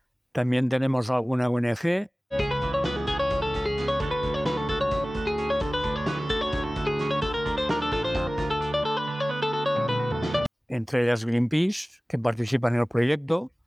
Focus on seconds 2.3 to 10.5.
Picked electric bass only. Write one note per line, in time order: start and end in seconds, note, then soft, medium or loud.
2.39 2.61 C#2 medium
2.62 2.84 C#2 medium
2.85 3.07 C#2 medium
3.08 3.30 C#2 medium
3.31 3.53 C#2 medium
3.54 3.97 C#2 medium
4.00 4.11 D2 medium
4.23 4.66 D2 medium
4.69 4.92 C#2 medium
4.92 5.03 A1 medium
5.15 5.58 D2 medium
5.61 5.83 D2 medium
5.84 6.06 D2 medium
6.08 6.29 D2 medium
6.30 6.52 D2 medium
6.53 6.75 D2 medium
6.77 7.19 D2 loud
7.23 7.34 D2 loud
7.46 7.89 D2 medium
7.93 8.15 A1 medium
8.15 8.26 F2 medium
8.39 8.81 D2 medium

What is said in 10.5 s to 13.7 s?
entre ellas Greenpeace, que participa en el proyecto.